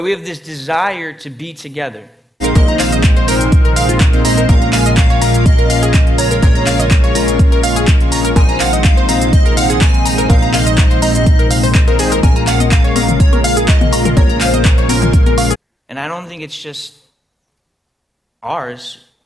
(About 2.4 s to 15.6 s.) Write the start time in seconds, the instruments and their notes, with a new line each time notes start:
Already playing: analog synth bass A#1, analog polysynth A#2 G#3 C4 D#4 C5, analog synth pad C3 D#3 G#3 D#4, digital synth lead F5
2.44 synth arpeggio sound A#4, closed hi-hat, shaker
2.55 analog synth bass A#1, analog polysynth A#2 G#3 C4 D#4 C5, synth arpeggio sound A#4, digital synth lead D#5, kick, closed hi-hat, shaker
2.68 synth arpeggio sound A#5, closed hi-hat
2.80 digital synth lead C5, synth arpeggio sound F5, clap, open hi-hat, shaker
2.92 synth arpeggio sound D#5, closed hi-hat, shaker
3.04 kick, clap, closed hi-hat, shaker
3.16 synth arpeggio sound C5, closed hi-hat
3.28 analog polysynth A#2 G#3 C4 D#4 C5, digital synth lead A#4, synth arpeggio sound A#5, open hi-hat, shaker
3.41 closed hi-hat, shaker
3.52 kick, closed hi-hat, shaker
3.65 synth arpeggio sound A#4, closed hi-hat
3.76 synth arpeggio sound F5, open hi-hat, shaker
3.89 synth arpeggio sound F4, closed hi-hat, shaker
4.00 kick, clap, closed hi-hat, shaker
4.13 analog polysynth A#2 G#3 C4 D#4 C5, closed hi-hat
4.25 analog polysynth A#2 G#3 C4 D#4 C5, digital synth lead D#5, synth arpeggio sound A#5, open hi-hat, shaker
4.37 synth arpeggio sound A#4, closed hi-hat, shaker
4.49 analog synth bass A#1, analog polysynth A#2 G#3 C#4 F4 A#4, analog synth pad C#3 A#3 F4, synth arpeggio sound A#4, digital synth lead F5, kick, closed hi-hat, shaker
4.62 synth arpeggio sound A#5, closed hi-hat
4.73 synth arpeggio sound F5, digital synth lead G#5, clap, open hi-hat, shaker
4.86 synth arpeggio sound D#5, closed hi-hat, shaker
4.97 digital synth lead F5, kick, clap, closed hi-hat, shaker
5.10 synth arpeggio sound C#5, closed hi-hat
5.21 analog polysynth A#2 G#3 C#4 F4 A#4, digital synth lead F5, synth arpeggio sound A#5, open hi-hat, shaker
5.34 closed hi-hat, shaker
5.46 digital synth lead D#5, kick, closed hi-hat, shaker
5.58 synth arpeggio sound A#4, closed hi-hat
5.70 synth arpeggio sound F5, open hi-hat, shaker
5.83 synth arpeggio sound G#4, closed hi-hat, shaker
5.94 kick, clap, closed hi-hat, shaker
6.07 closed hi-hat
6.18 digital synth lead C#5, synth arpeggio sound A#5, open hi-hat, shaker
6.31 synth arpeggio sound A#4, closed hi-hat, shaker
6.42 analog synth bass A#1, analog polysynth A#2 G#3 C#4 F4 A#4, synth arpeggio sound A#4, analog synth pad C#5, digital synth lead C#5, kick, closed hi-hat, shaker
6.55 synth arpeggio sound A#5, closed hi-hat
6.67 synth arpeggio sound F5, clap, open hi-hat, shaker
6.79 synth arpeggio sound D#5, closed hi-hat, shaker
6.91 kick, clap, closed hi-hat, shaker
7.04 synth arpeggio sound C#5, closed hi-hat
7.15 analog polysynth A#2 G#3 C#4 F4 A#4, synth arpeggio sound A#5, open hi-hat, shaker
7.28 closed hi-hat, shaker
7.39 kick, closed hi-hat, shaker
7.52 synth arpeggio sound A#4, closed hi-hat
7.63 synth arpeggio sound F5, open hi-hat, shaker
7.76 synth arpeggio sound G#4, closed hi-hat, shaker
7.88 kick, clap, closed hi-hat, shaker
8.00 closed hi-hat
8.12 synth arpeggio sound A#5, open hi-hat, shaker
8.25 synth arpeggio sound A#4, closed hi-hat, shaker
8.36 analog synth bass A#1, analog polysynth A#2 G#3 C4 D#4 C5, analog synth pad C3 D#3 G#3 D#4, synth arpeggio sound A#4, digital synth lead G#5, kick, closed hi-hat, shaker
8.49 synth arpeggio sound A#5, closed hi-hat
8.60 synth arpeggio sound F5, digital synth lead F#5, clap, open hi-hat, shaker
8.73 synth arpeggio sound D#5, closed hi-hat, shaker
8.84 digital synth lead F5, kick, clap, closed hi-hat, shaker
8.97 synth arpeggio sound C5, closed hi-hat
9.09 analog polysynth A#2 G#3 C4 D#4 C5, digital synth lead F5, synth arpeggio sound A#5, open hi-hat, shaker
9.21 closed hi-hat, shaker
9.33 digital synth lead D#5, kick, closed hi-hat, shaker
9.46 synth arpeggio sound A#4, closed hi-hat
9.57 synth arpeggio sound F5, digital synth lead F#5, open hi-hat, shaker
9.70 synth arpeggio sound G#4, closed hi-hat, shaker
9.81 digital synth lead G#5, kick, clap, closed hi-hat, shaker
9.94 closed hi-hat
10.05 synth arpeggio sound A#5, open hi-hat, shaker
10.18 synth arpeggio sound A#4, closed hi-hat, shaker
10.29 analog synth bass A#1, analog polysynth A#2 G#3 C4 D#4 C5, synth arpeggio sound A#4, digital synth lead F5, kick, closed hi-hat, shaker
10.42 synth arpeggio sound A#5, closed hi-hat
10.54 digital synth lead D#5, synth arpeggio sound F5, clap, open hi-hat, shaker
10.67 synth arpeggio sound D#5, closed hi-hat, shaker
10.78 kick, clap, closed hi-hat, shaker
10.91 synth arpeggio sound C5, closed hi-hat
11.02 analog polysynth A#2 G#3 C4 D#4 C5, digital synth lead D#5, synth arpeggio sound A#5, open hi-hat, shaker
11.15 closed hi-hat, shaker
11.26 kick, closed hi-hat, shaker
11.39 synth arpeggio sound A#4, closed hi-hat
11.51 synth arpeggio sound F5, open hi-hat, shaker
11.63 synth arpeggio sound C5, open hi-hat, shaker
11.75 synth arpeggio sound C5, kick, clap, closed hi-hat, shaker
11.88 analog polysynth A#2 G#3 C4 D#4 C5, synth arpeggio sound A#4, closed hi-hat
11.99 analog polysynth A#2 G#3 C4 D#4 C5, synth arpeggio sound G#4, open hi-hat, shaker
12.12 synth arpeggio sound A#4, closed hi-hat, shaker
12.23 analog synth bass A#1, analog synth pad C#3 G#3 A#3 F4, analog polysynth G#3 C#4 F4 A#4, synth arpeggio sound A#4, digital synth lead G#5, kick, closed hi-hat, high conga, shaker
12.36 synth arpeggio sound A#5, closed hi-hat
12.47 synth arpeggio sound F5, digital synth lead F#5, clap, open hi-hat, shaker
12.60 synth arpeggio sound D#5, closed hi-hat, high conga, shaker
12.72 digital synth lead F5, kick, clap, closed hi-hat, shaker
12.84 synth arpeggio sound C#5, closed hi-hat
12.96 analog polysynth A#2 G#3 C#4 F4 A#4, digital synth lead F5, synth arpeggio sound A#5, open hi-hat, high conga, high woodblock, shaker
13.09 closed hi-hat, mid tom, shaker
13.20 digital synth lead C#5, kick, closed hi-hat, shaker
13.33 synth arpeggio sound A#4, closed hi-hat, high conga, high woodblock
13.44 synth arpeggio sound F5, digital synth lead F5, open hi-hat, shaker
13.57 synth arpeggio sound G#4, closed hi-hat, shaker
13.68 digital synth lead D#5, kick, clap, closed hi-hat, shaker
13.81 closed hi-hat, mid tom, high conga
13.93 synth arpeggio sound A#5, open hi-hat, high woodblock, shaker
14.05 synth arpeggio sound A#4, closed hi-hat, mid tom, shaker
14.17 analog synth bass A#1, analog polysynth A#2 G#3 C#4 F4 A#4, synth arpeggio sound A#4, digital synth lead C#5, kick, closed hi-hat, high conga, shaker
14.29 synth arpeggio sound A#5, closed hi-hat
14.41 digital synth lead C5, synth arpeggio sound F5, clap, open hi-hat, shaker
14.54 synth arpeggio sound D#5, closed hi-hat, high conga, shaker
14.65 kick, clap, closed hi-hat, shaker
14.78 synth arpeggio sound C#5, closed hi-hat
14.89 analog polysynth A#2 G#3 C#4 F4 A#4, digital synth lead A#4, synth arpeggio sound A#5, open hi-hat, high conga, shaker
15.02 closed hi-hat, mid tom, shaker
15.13 kick, closed hi-hat, shaker
15.26 synth arpeggio sound A#4, closed hi-hat, high conga
15.38 synth arpeggio sound F5, open hi-hat, high woodblock, shaker
15.50 synth arpeggio sound G#4, closed hi-hat, shaker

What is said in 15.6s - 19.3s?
And I don't think it's just ours,